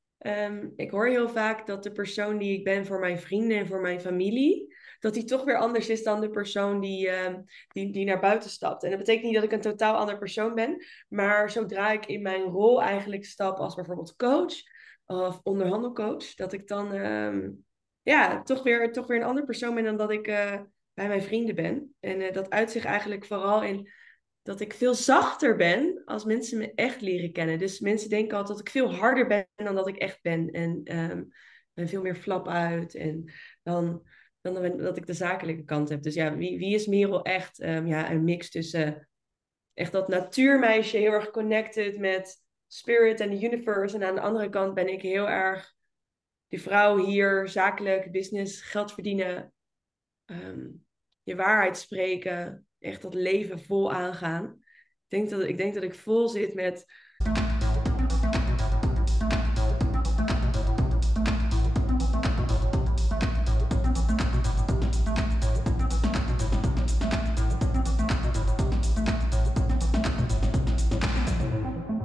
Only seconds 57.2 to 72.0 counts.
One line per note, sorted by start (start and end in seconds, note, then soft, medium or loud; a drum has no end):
57.25 57.43 A1 medium
57.25 57.35 A3 loud
57.25 closed hi-hat soft
57.37 57.44 A3 loud
57.37 kick loud
57.37 clap loud
57.37 closed hi-hat medium
57.50 closed hi-hat soft
57.61 57.80 A1 loud
57.61 57.76 A2 loud
57.61 open hi-hat medium
57.74 57.78 G3 loud
57.74 closed hi-hat soft
57.85 57.97 A2 loud
57.85 kick loud
57.85 closed hi-hat medium
57.99 58.05 C4 loud
57.99 closed hi-hat soft
58.10 58.28 A1 loud
58.10 58.14 E3 medium
58.10 open hi-hat loud
58.23 58.33 A3 loud
58.23 closed hi-hat soft
58.34 58.42 A2 medium
58.34 kick loud
58.34 clap loud
58.34 closed hi-hat medium
58.47 58.54 B2 loud
58.47 closed hi-hat soft
58.59 58.77 G1 medium
58.59 58.66 A2 medium
58.59 open hi-hat medium
58.72 58.81 A2 medium
58.72 closed hi-hat soft
58.83 58.94 C3 medium
58.83 kick loud
58.83 closed hi-hat medium
58.96 59.03 A2 medium
58.96 closed hi-hat soft
59.07 59.17 A1 medium
59.07 open hi-hat loud
59.21 59.38 A1 medium
59.21 59.30 A3 loud
59.21 closed hi-hat soft
59.32 59.39 A3 loud
59.32 kick loud
59.32 clap loud
59.32 closed hi-hat medium
59.45 closed hi-hat soft
59.56 59.75 A1 loud
59.56 59.71 A2 loud
59.56 open hi-hat loud
59.69 59.73 G3 loud
59.69 closed hi-hat soft
59.81 59.92 A2 loud
59.81 kick loud
59.81 closed hi-hat medium
59.94 60.00 C4 loud
59.94 closed hi-hat soft
60.05 60.23 A1 loud
60.05 60.09 E3 medium
60.05 open hi-hat loud
60.18 60.28 A3 loud
60.18 closed hi-hat soft
60.29 60.37 A2 medium
60.29 kick loud
60.29 clap loud
60.29 closed hi-hat medium
60.42 60.49 B2 loud
60.42 closed hi-hat soft
60.54 60.72 G1 medium
60.54 60.61 A2 medium
60.54 open hi-hat medium
60.67 60.76 A2 medium
60.67 closed hi-hat soft
60.78 60.89 C3 loud
60.78 kick loud
60.78 closed hi-hat medium
60.91 60.98 A2 medium
60.91 closed hi-hat soft
61.02 61.12 A1 medium
61.02 open hi-hat loud
61.16 61.33 A1 medium
61.16 61.25 A3 loud
61.16 closed hi-hat soft
61.27 61.34 A3 loud
61.27 kick loud
61.27 clap loud
61.27 closed hi-hat medium
61.40 closed hi-hat soft
61.51 61.70 A1 loud
61.51 61.66 A2 loud
61.51 open hi-hat medium
61.65 61.68 G3 loud
61.65 closed hi-hat soft
61.76 61.87 A2 loud
61.76 kick loud
61.76 closed hi-hat medium
61.89 61.95 C4 loud
61.89 closed hi-hat soft
62.00 62.19 A1 loud
62.00 62.05 E3 medium
62.00 open hi-hat loud
62.13 62.23 A3 loud
62.13 closed hi-hat soft
62.24 62.32 A2 medium
62.24 kick loud
62.24 clap loud
62.24 closed hi-hat medium
62.38 62.44 B2 loud
62.38 kick medium
62.38 closed hi-hat soft
62.49 62.67 G1 medium
62.49 62.56 A2 loud
62.49 open hi-hat medium
62.62 62.71 A2 medium
62.62 closed hi-hat soft
62.73 62.84 C3 loud
62.73 kick loud
62.73 closed hi-hat medium
62.86 62.93 A2 medium
62.86 closed hi-hat soft
62.98 63.07 A1 medium
62.98 open hi-hat loud
63.11 63.28 A1 medium
63.11 63.20 A3 medium
63.11 closed hi-hat soft
63.22 63.30 A3 loud
63.22 kick loud
63.22 clap loud
63.22 closed hi-hat medium
63.35 closed hi-hat soft
63.46 63.65 A1 loud
63.46 63.62 A2 loud
63.46 open hi-hat medium
63.60 63.64 G3 loud
63.60 closed hi-hat soft
63.71 63.82 A2 loud
63.71 kick loud
63.71 closed hi-hat medium
63.71 shaker soft
63.84 63.90 C4 loud
63.84 closed hi-hat soft
63.84 shaker soft
63.95 64.14 A1 medium
63.95 64.00 E3 medium
63.95 open hi-hat loud
63.95 shaker medium
64.09 64.18 A3 loud
64.09 closed hi-hat soft
64.09 shaker soft
64.20 64.27 A2 medium
64.20 kick loud
64.20 clap loud
64.20 closed hi-hat medium
64.20 shaker soft
64.33 64.39 B2 loud
64.33 closed hi-hat soft
64.33 shaker soft
64.44 64.62 G1 medium
64.44 64.52 A2 loud
64.44 open hi-hat medium
64.44 shaker medium
64.57 64.67 A2 medium
64.57 closed hi-hat soft
64.57 shaker soft
64.69 64.80 C3 loud
64.69 kick loud
64.69 closed hi-hat medium
64.69 shaker soft
64.82 64.88 A2 medium
64.82 snare medium
64.82 closed hi-hat soft
64.82 shaker soft
64.93 65.02 A1 medium
64.93 open hi-hat loud
64.93 shaker medium
65.06 65.23 A1 medium
65.06 65.15 A3 loud
65.06 closed hi-hat soft
65.06 shaker soft
65.17 65.25 A3 loud
65.17 kick loud
65.17 snare medium
65.17 clap loud
65.17 closed hi-hat medium
65.17 shaker soft
65.30 closed hi-hat soft
65.30 shaker soft
65.42 65.60 A1 loud
65.42 65.57 A2 loud
65.42 open hi-hat medium
65.42 shaker medium
65.55 65.59 G3 loud
65.55 closed hi-hat soft
65.55 shaker soft
65.66 65.77 A2 loud
65.66 kick loud
65.66 closed hi-hat medium
65.66 shaker soft
65.79 65.86 C4 loud
65.79 closed hi-hat soft
65.79 shaker soft
65.90 66.09 A1 loud
65.90 65.95 E3 medium
65.90 open hi-hat loud
65.90 shaker medium
66.04 66.13 A3 loud
66.04 snare medium
66.04 shaker soft
66.15 66.22 A2 medium
66.15 kick loud
66.15 clap loud
66.15 closed hi-hat medium
66.15 shaker soft
66.28 66.34 B2 loud
66.28 closed hi-hat soft
66.28 shaker soft
66.39 66.58 G1 medium
66.39 66.47 A2 loud
66.39 open hi-hat medium
66.39 shaker medium
66.52 66.62 A2 medium
66.52 snare medium
66.52 closed hi-hat soft
66.52 shaker soft
66.64 66.75 C3 loud
66.64 kick loud
66.64 closed hi-hat medium
66.64 shaker soft
66.77 66.83 A2 medium
66.77 snare medium
66.77 closed hi-hat soft
66.77 shaker soft
66.88 66.98 A1 medium
66.88 open hi-hat loud
66.88 shaker medium
67.01 67.18 A1 medium
67.01 67.11 A3 loud
67.01 snare medium
67.01 closed hi-hat soft
67.01 shaker soft
67.12 67.20 A3 medium
67.12 kick loud
67.12 snare medium
67.12 clap loud
67.12 closed hi-hat medium
67.12 shaker soft
67.25 closed hi-hat soft
67.25 shaker soft
67.37 67.55 A1 loud
67.37 67.51 A2 loud
67.37 open hi-hat medium
67.37 shaker medium
67.50 67.54 G3 loud
67.50 closed hi-hat soft
67.50 shaker soft
67.61 67.72 A2 loud
67.61 kick loud
67.61 closed hi-hat medium
67.61 shaker soft
67.74 67.81 C4 loud
67.74 closed hi-hat soft
67.74 shaker soft
67.85 68.04 A1 loud
67.85 67.90 E3 medium
67.85 open hi-hat loud
67.85 shaker medium
67.99 68.08 A3 loud
67.99 closed hi-hat soft
67.99 shaker soft
68.10 68.17 A2 medium
68.10 kick loud
68.10 clap loud
68.10 closed hi-hat medium
68.10 shaker soft
68.23 68.29 B2 loud
68.23 closed hi-hat soft
68.23 shaker soft
68.34 68.53 G1 medium
68.34 68.42 A2 medium
68.34 open hi-hat medium
68.34 shaker medium
68.48 68.57 A2 medium
68.48 closed hi-hat soft
68.48 shaker soft
68.59 68.70 C3 loud
68.59 kick loud
68.59 closed hi-hat loud
68.59 shaker soft
68.72 68.78 A2 medium
68.72 snare medium
68.72 closed hi-hat soft
68.72 shaker soft
68.83 68.93 A1 medium
68.83 open hi-hat loud
68.83 shaker medium
68.96 69.14 A1 medium
68.96 69.06 A3 loud
68.96 closed hi-hat soft
68.96 shaker soft
69.07 69.15 A3 loud
69.07 kick loud
69.07 snare medium
69.07 clap loud
69.07 closed hi-hat medium
69.07 shaker soft
69.21 closed hi-hat soft
69.21 shaker soft
69.32 69.50 A1 loud
69.32 69.47 A2 loud
69.32 open hi-hat medium
69.32 shaker medium
69.45 69.49 G3 loud
69.45 closed hi-hat soft
69.45 shaker soft
69.56 69.67 A2 loud
69.56 kick loud
69.56 closed hi-hat loud
69.56 shaker soft
69.69 69.76 C4 loud
69.69 snare soft
69.69 closed hi-hat soft
69.69 shaker soft
69.81 69.99 A1 loud
69.81 69.85 E3 medium
69.81 open hi-hat loud
69.81 shaker medium
69.94 70.03 A3 loud
69.94 snare medium
69.94 closed hi-hat soft
69.94 shaker soft
70.05 70.12 A2 medium
70.05 kick loud
70.05 clap loud
70.05 closed hi-hat loud
70.05 shaker soft
70.18 70.25 B2 loud
70.18 kick medium
70.18 closed hi-hat soft
70.18 shaker soft
70.29 70.48 G1 medium
70.29 70.37 A2 loud
70.29 open hi-hat medium
70.29 shaker medium
70.43 70.52 A2 medium
70.43 snare medium
70.43 closed hi-hat soft
70.43 shaker soft
70.54 70.65 C3 loud
70.54 kick loud
70.54 closed hi-hat medium
70.54 shaker soft
70.67 70.73 A2 medium
70.67 snare medium
70.67 closed hi-hat soft
70.67 shaker soft
70.78 70.88 A1 medium
70.78 open hi-hat loud
70.78 shaker medium
70.91 71.09 A1 medium
70.91 70.98 A2 loud
70.91 snare medium
70.91 closed hi-hat soft
70.91 shaker soft
71.03 71.29 A3 medium
71.03 kick loud
71.03 snare medium
71.03 clap loud
71.03 closed hi-hat loud
71.03 shaker soft
71.16 closed hi-hat soft
71.16 high tom medium
71.16 shaker soft
71.27 71.45 A2 medium
71.27 71.31 B2 medium
71.27 kick medium
71.27 open hi-hat medium
71.27 mid tom medium
71.27 shaker medium
71.40 71.49 A2 loud
71.40 closed hi-hat soft
71.40 mid tom medium
71.40 shaker soft
71.51 71.62 A2 medium
71.51 shaker soft
71.64 71.71 C4 medium
71.64 shaker soft
71.76 71.80 E3 medium
71.76 shaker medium
71.89 71.98 A3 loud
72.00 72.05 A2 medium
72.00 shaker soft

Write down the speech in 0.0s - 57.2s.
Um, ik hoor heel vaak dat de persoon die ik ben voor mijn vrienden en voor mijn familie, dat die toch weer anders is dan de persoon die, uh, die, die naar buiten stapt. En dat betekent niet dat ik een totaal ander persoon ben, maar zodra ik in mijn rol eigenlijk stap als bijvoorbeeld coach of onderhandelcoach, dat ik dan um, ja, toch, weer, toch weer een ander persoon ben dan dat ik uh, bij mijn vrienden ben. En uh, dat uit zich eigenlijk vooral in dat ik veel zachter ben als mensen me echt leren kennen. Dus mensen denken altijd dat ik veel harder ben dan dat ik echt ben. En um, ben veel meer flap uit. En dan, dan dat ik de zakelijke kant heb. Dus ja, wie, wie is Merel echt? Um, ja, een mix tussen echt dat natuurmeisje, heel erg connected met spirit en the universe. En aan de andere kant ben ik heel erg die vrouw hier, zakelijk, business, geld verdienen. Um, je waarheid spreken, echt dat leven vol aangaan. Ik denk dat ik, denk dat ik vol zit met,